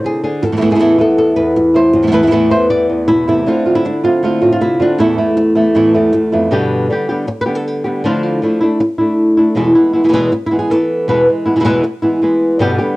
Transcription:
Already playing: D3 D4 C5
0.04 C3 G#4
0.24 D3 G#4
0.42 E2 A4, muted nylon-string guitar stroke
0.52 A2 E3 A3 B3 E4
0.57 A2 E3 A3 B3 E4
0.61 E2 A2 E3 A3 B3 E4
0.70 A2 E3 A3 B3 E4 G#4
0.75 A2 E3 A3 B3 E4
0.79 E2 A2 E3 A3 B3 E4
0.98 E3 A3 B3 E4 A4
1.18 A4
1.36 E2 B4
1.56 muted nylon-string guitar stroke
1.74 E3 A3 B3 E4 C5
1.93 E2, muted nylon-string guitar stroke
2.03 A2 E3 A3 B3 E4
2.07 A2 E3 A3 B3 E4
2.12 E2 A2 E3 A3 B3 E4 B4
2.22 A2 E3 A3 B3 E4
2.27 E2 A2 E3 A3 B3 E4
2.32 A2 E3 A3 B3 E4 B4
2.50 E3 A3 B3 E4 C5
2.70 D5
2.90 E2
3.08 B2 E4, muted nylon-string guitar stroke
3.28 C3 E3 A3 B3 E4
3.46 D3 A3 C4 F4
3.66 A3 C4 F4
3.75 E4
3.85 D4, muted nylon-string guitar stroke
4.04 A3 C4 F4
4.23 D3 A3 C4 F4
4.42 A2 A3 C4 F4
4.52 F4
4.61 C3 E4, muted nylon-string guitar stroke
4.80 D3 A3 C4 D4 F4
4.98 E2 A2 E3 A3 B3 E4
5.18 E3 A3 B3 E4
5.37 muted nylon-string guitar stroke
5.55 E3 A3 B3 E4
5.75 E2 A2 E3 A3 B3 E4
5.94 E2 E3 A3 B3 E4
6.13 E2, muted nylon-string guitar stroke
6.32 F2 E3 A3 B3 E4
6.51 G2 B2 D3 G3 B3 G4
6.90 D3 G3 B3 G4
7.09 D3 G3 B3 G4
7.27 muted nylon-string guitar stroke
7.41 B4
7.46 D3 G3 B3 G4
7.55 A4
7.68 G4
7.84 D3 G3 B3 G4
8.04 D3 F3 A3 D4 E4 F4
8.23 D4
8.42 F3 A3 D4 E4
8.61 A3 D4 E4
8.80 muted nylon-string guitar stroke
8.98 A3 D4 E4
9.37 A3 D4 E4
9.55 E2 B2 E3 G#3 B3 E4
9.75 E3 G#3 B3 E4
9.93 E3 G#3 B3 E4
10.04 B2 E3 G#3 B3 E4
10.09 B2 E3 G#3 B3 E4
10.13 E2 B2 E3 G#3 B3 E4 G#4
10.32 muted nylon-string guitar stroke
10.46 E4
10.51 E3 G#3 B3 E4
10.59 G#4
10.70 E3 B3 E4 A4
11.08 E2 B2 E3 G#3 B3 E4 B4
11.29 E3 G#3
11.46 E3 G#3 B3 E4
11.56 B2 E3 G#3 B3 E4
11.60 B2 E3 G#3 B3 E4
11.65 E2 B2 E3 G#3 B3 E4 B4
11.83 muted nylon-string guitar stroke
12.02 E3 G#3 B3 E4
12.22 E3 G#3 B3 E4
12.59 G2 B2 D3 G3 B3 G4
12.78 D3 G3 B3 G4

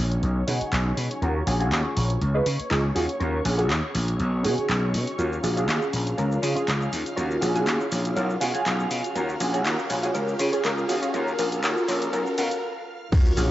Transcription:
Already playing: A#1 C#5 C#6, riser
0.12 closed hi-hat
0.23 B1, closed hi-hat
0.47 B2 C#4 D#4 F#4 G#4, open hi-hat
0.61 muted slap bass stroke, closed hi-hat
0.72 B1, clap, closed hi-hat
0.97 B2, open hi-hat
1.11 closed hi-hat
1.22 D#2 C#4 F4 F#4 A#4, closed hi-hat
1.46 A#1 C#4 F4 F#4 G#4, open hi-hat
1.59 C#4 F4 F#4 G#4, closed hi-hat
1.72 D#2, clap, closed hi-hat
1.97 A#1, open hi-hat
2.10 closed hi-hat
2.21 C#2, closed hi-hat
2.34 D#4 F4 G#4 B4
2.46 C#3, open hi-hat
2.60 muted slap bass stroke, closed hi-hat
2.70 C#2 D#4 F4 G#4 D#5, clap, closed hi-hat
2.95 D#2 C#4 F4 F#4 G#4, open hi-hat
3.09 closed hi-hat
3.20 D#2 C#4 F4 F#4 A#4, closed hi-hat
3.44 A#1 C#4 F4 F#4 G#4, open hi-hat
3.58 C#4 F4 F#4 G#4, closed hi-hat
3.70 D#2, clap, closed hi-hat
3.95 A#1, open hi-hat
4.08 closed hi-hat
4.19 B1, closed hi-hat
4.43 B2 C#4 D#4 F#4 G#4, open hi-hat
4.58 muted slap bass stroke, closed hi-hat
4.69 B1, clap, closed hi-hat
4.94 B2, open hi-hat
5.07 closed hi-hat
5.18 D#2 C#4 F4 F#4 A#4 F5 F6, closed hi-hat, cabasa
5.32 cabasa
5.43 A#1 C#4 F4 F#4 G#4, open hi-hat, cabasa
5.56 C#4 F4 F#4 G#4, closed hi-hat, cabasa
5.68 D#2, clap, closed hi-hat, cabasa
5.82 cabasa
5.93 A#1, open hi-hat, cabasa
6.07 closed hi-hat, cabasa
6.18 C#2 C#4 F4 A#4, closed hi-hat, cabasa
6.32 cabasa
6.42 C#3 C#4 F4 G#4, open hi-hat, cabasa
6.55 C#4 F4 G#4, muted slap bass stroke, closed hi-hat, cabasa
6.68 C#2, clap, closed hi-hat, cabasa
6.82 cabasa
6.92 D#2, open hi-hat, cabasa
7.06 closed hi-hat, cabasa
7.16 D#2 C#4 F4 F#4 A#4, closed hi-hat, cabasa
7.31 cabasa
7.41 A#1 C#4 F4 F#4 G#4, open hi-hat, cabasa
7.54 C#4 F4 F#4 G#4, closed hi-hat, cabasa
7.67 D#2, clap, closed hi-hat, cabasa
7.80 cabasa
7.92 A#1, open hi-hat, cabasa
8.05 closed hi-hat, cabasa
8.16 B1 C#4 F4 F#4 A#4, closed hi-hat, cabasa
8.30 cabasa
8.40 B2 C#4 F4 F#4 G#4, open hi-hat, cabasa
8.54 C#4 F4 F#4 G#4, muted slap bass stroke, closed hi-hat, cabasa
8.66 B1, clap, closed hi-hat, cabasa
8.80 cabasa
8.91 B2, open hi-hat, cabasa
9.04 closed hi-hat, cabasa
9.15 D#2 C#4 F4 F#4 A#4, closed hi-hat, cabasa
9.29 cabasa
9.40 A#1 C#4 F4 F#4 G#4, open hi-hat, cabasa
9.53 C#4 F4 F#4 G#4, closed hi-hat, cabasa
9.65 D#2 C#4 F4 F#4 A#4, clap, closed hi-hat, cabasa
9.79 cabasa
9.90 A#1 C#4 F4 F#4 G#4, open hi-hat, cabasa
10.02 C#4 F4 F#4 G#4, closed hi-hat, cabasa
10.14 C#2 C#4 F4 A#4, closed hi-hat, cabasa
10.28 cabasa
10.39 C#3 C#4 F4 G#4, open hi-hat, cabasa
10.52 C#4 F4 G#4, muted slap bass stroke, closed hi-hat, cabasa
10.64 C#2 C#4 F4 A#4, clap, closed hi-hat, cabasa
10.78 cabasa
10.89 D#2 C#4 F4 F#4 G#4, open hi-hat, cabasa
11.02 C#4 F4 F#4 G#4, closed hi-hat, cabasa
11.13 D#2 C#4 F4 F#4 A#4, closed hi-hat, cabasa
11.28 cabasa
11.38 A#1 C#4 F4 F#4 A#4, open hi-hat, cabasa
11.52 closed hi-hat, cabasa
11.63 D#2 C#4 F4 F#4 A#4, clap, closed hi-hat, cabasa
11.77 cabasa
11.88 A#1 C#4 F4 F#4 A#4, clap, open hi-hat, cabasa
12.02 closed hi-hat, cabasa
12.13 B1 C#4 F4 F#4 A#4, closed hi-hat, cabasa
12.27 cabasa
12.38 B2 C#4 F4 F#4 A#4, open hi-hat, cabasa
12.51 muted slap bass stroke, closed hi-hat, cabasa
13.12 D#2 C#4 F4 F#4 A#4 C#5 C#6, kick, closed hi-hat, crash, impact, cabasa
13.26 cabasa
13.37 A#1 C#4 F4 F#4 G#4, open hi-hat, cabasa

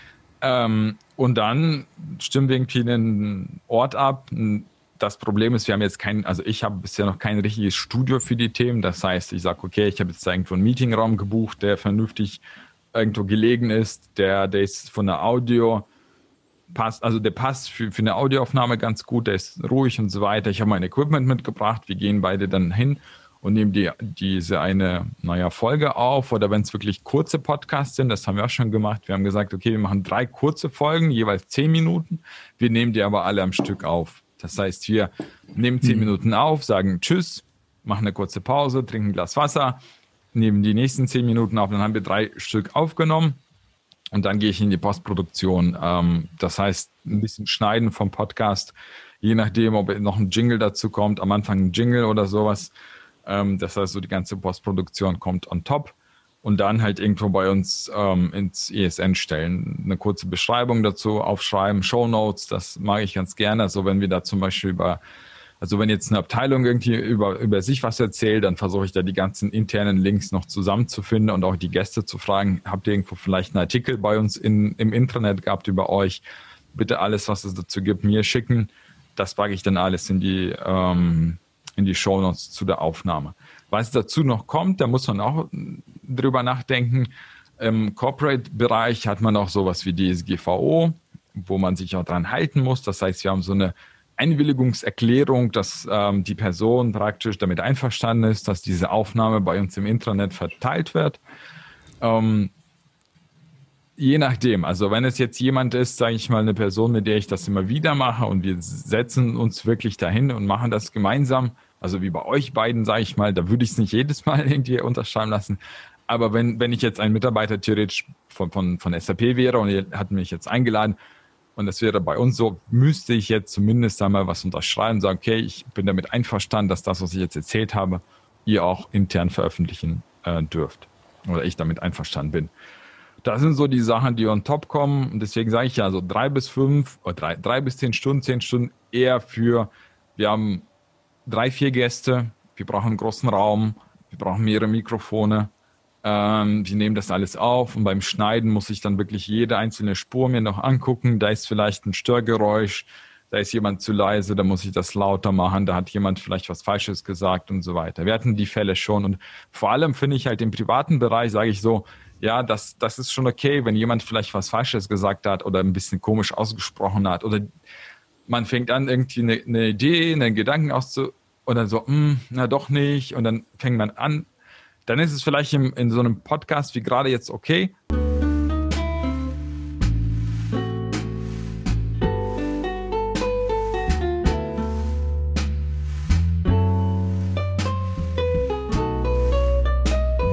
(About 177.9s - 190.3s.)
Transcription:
Already playing: D2 D3 A3 F#4
177.93 B3
178.22 D4
178.50 D#4
178.71 brush sweep, snare, hi-hat pedal
178.77 E4
179.03 C4
179.81 A1, brush sweep, snare
180.53 A3 C4 F#4
180.92 brush sweep, snare, hi-hat pedal
181.66 A1, snare
182.01 G1 G3 B3 F#4 A4, brush sweep
182.38 D4
182.64 F#4
182.92 A4
183.15 brush sweep, snare, hi-hat pedal
183.21 B4
183.49 A4
183.74 F#4
183.88 D2, snare
184.01 F4
184.24 D2 B3 F#4 A4, brush sweep, snare
184.31 E4
184.58 A3
185.36 brush sweep, snare, hi-hat pedal
186.09 E2, snare
186.45 F#2 F#3 C4 E4, brush sweep
186.51 A4
187.37 D5
187.58 brush sweep, snare, hi-hat pedal
187.65 C5
187.97 E2
188.18 B4
188.34 C2
188.50 G#4
188.69 B1 A3, brush sweep, snare
188.75 D#4 A4
188.80 F#4
189.05 B4
189.32 C#5
189.65 D5
189.86 brush sweep, snare, hi-hat pedal
189.91 D#5
190.19 F#2 B4

